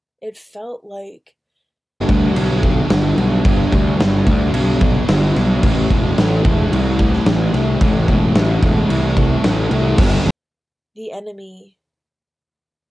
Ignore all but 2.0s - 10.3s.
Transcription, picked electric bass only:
2.09 D2
2.37 B1
2.90 G1
3.18 B1
3.45 G1
3.73 D2
4.00 G1
4.27 D2
4.54 B1
5.09 G1
5.36 B1
5.63 A1
5.90 E1
6.18 A1
6.45 E1
6.72 C2
7.26 A1
7.54 C2
7.82 A1
8.08 E1
8.35 A1
8.62 E1
8.90 C2
9.44 A1
9.71 C2
9.98 G1
10.25 G1

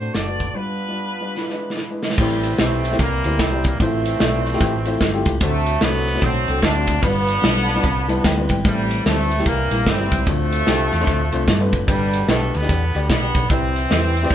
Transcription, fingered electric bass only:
0.15 F#1
2.18 A1
2.59 B1
3.00 C2
3.24 D2
3.40 C2
3.80 A1
4.21 B1
4.61 A1
5.01 G1
5.26 C#2
5.41 D2
5.82 C2
6.23 B1
6.48 C2
6.63 D2
7.03 G1
7.43 B1
7.84 C2
8.25 D2
8.50 G#1
8.65 A1
9.06 D2
9.46 C2
9.71 A#1
9.87 G1
10.12 C#2
10.27 D2
10.68 C2
10.93 E2
11.08 D2
11.33 C2
11.48 G2
11.73 F#1
11.88 G1
12.28 B1
12.55 D2
12.70 E2
12.95 D2
13.10 B1
13.35 B1
13.50 C2
13.91 E2
14.31 D2

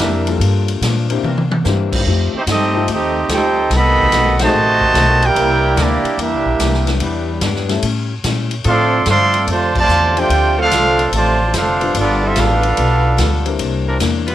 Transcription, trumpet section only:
Already playing: D4 G4 A#4 E5
2.37 A3 D#4 G4 C5
2.51 C4 G4 A4 D#5
2.93 C4 G4 A4 D#5
3.34 D#4 A4 C5 G5
3.76 A4 D#5 F#5 B5
4.45 F#4 C5 D#5 A5
5.26 E4 A#4 D5 G5
5.81 A#3 E4 G4 D5
6.22 D4 G4 A#4 E5
8.68 A4 D5 F5 C6
9.08 A4 D5 F5 C6
9.50 F4 C5 D5 A5
9.79 F4 C5 D5 A5
10.19 F4 C5 D5 G5
10.61 D4 A4 C5 F5
11.15 F4 C5 D5 A5
11.56 D4 A4 C5 F5
11.99 B3 F4 A4 D5
12.26 C4 F4 A4 E5
12.39 D4 A4 B4 F5

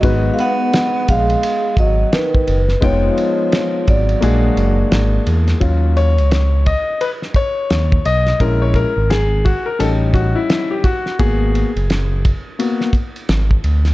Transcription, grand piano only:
0.02 G#3 B3 D#4 F#4 B4
2.81 G#3 B3 D#4 F4 G5
4.21 G#3 A#3 D4 F#4 G#4
5.60 F#3 C#4 F4
5.97 C#5
6.66 D#5
7.01 B4
7.36 C#5
8.06 D#5
8.40 G#3 C#4 E4 A#4
8.62 C#5
8.75 A#4
9.10 G#4
9.45 F#4
9.66 A#4
9.79 G3 C#4 D#4 A4
10.14 F#4
10.35 E4
10.71 G4
10.84 F#4
11.19 A#3 B3 F#4 G#4
12.59 A#3 B3 F#4

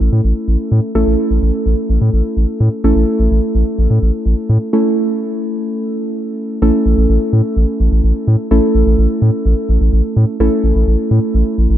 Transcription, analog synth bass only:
0.01 A1
0.12 A2
0.24 A1
0.48 A1
0.72 A2
0.95 A1
1.07 A1
1.31 A1
1.42 A1
1.66 A1
1.90 A1
2.01 A2
2.13 A1
2.37 A1
2.60 A2
2.84 A1
2.96 A1
3.19 A1
3.31 A1
3.55 A1
3.79 A1
3.90 A2
4.02 A1
4.26 A1
4.49 A2
6.62 A1
6.86 A1
6.97 A1
7.09 A1
7.33 A2
7.57 A1
7.80 A1
7.92 A1
8.04 A1
8.28 A2
8.51 A1
8.75 A1
8.87 A1
8.98 A1
9.22 A2
9.46 A1
9.69 A1
9.81 A1
9.93 A1
10.16 A2
10.40 A1
10.64 A1
10.75 A1
10.87 A1
11.11 A2
11.34 A1
11.58 A1
11.70 A1

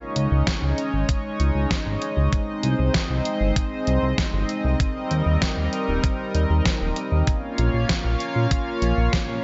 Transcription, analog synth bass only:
0.16 C#2
0.32 C#2
0.63 C#2
0.94 G#1
1.40 C#2
1.55 C#2
1.86 G#1
2.17 C#2
2.64 C2
2.79 C2
3.10 C2
3.41 G1
3.87 C2
4.03 C2
4.33 G1
4.65 C2
5.11 D#2
5.26 D#2
5.57 D#2
5.88 D#1
6.35 D#2
6.50 D#2
6.81 D#1
7.12 D#2
7.58 A#1
7.74 A#1
8.05 A#1
8.36 A#2
8.82 A#1
8.98 A#1
9.29 A#2

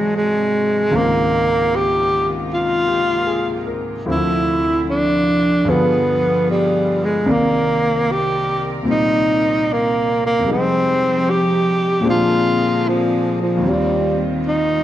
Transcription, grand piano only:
Already playing: G#2 C3 E3 F#3 C4 D4 F#4 G#4 B4
0.91 C#2 G#2 D#3 A#3 C4 F4
2.88 G4
3.27 G#4
3.67 A#4
4.06 D2 D3 F3 C4 E4
5.65 G2 D3 F3
5.69 B3 G#4
7.26 C2 C3 D#3 A#3 D5
8.83 A#2 C3 G3 C4
10.39 F2 C3
10.44 G3 G#3
10.50 D#4
12.01 A#2 F3 G#3 C4
12.06 D4
13.57 D#2 D#3
13.63 G3 C4
13.68 F4

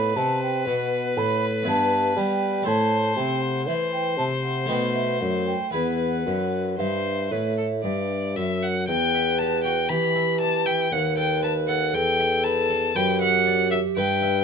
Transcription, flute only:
Already playing: B5
0.16 A5
0.42 G5
0.67 F#5
1.18 B5
1.68 A5
2.18 G5
2.68 A5
3.17 G5
3.42 F#5
3.67 E5
3.92 G5
4.17 A5
4.43 F#5
4.68 G5
4.93 E5
5.20 F#5
5.46 G5
5.71 F#5
6.79 E5
8.88 B4
9.91 G4
10.92 B4
11.95 A4
12.96 G4
13.98 B4

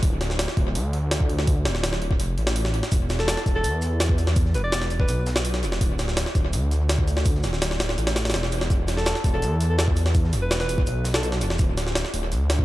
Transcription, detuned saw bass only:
0.03 D1
0.57 D1
0.76 D2
1.66 D1
2.02 D1
2.20 F1
2.38 A1
2.92 E1
3.46 E1
3.64 E2
4.54 E1
4.91 E1
5.09 B1
5.63 E1
5.81 D1
6.35 D1
6.53 D2
7.44 D1
7.80 D1
7.98 A1
8.34 E1
8.70 E1
9.24 E1
9.43 E2
10.33 E1
10.69 E1
10.87 B1
11.41 E1
11.59 D1
12.14 D1
12.32 D2

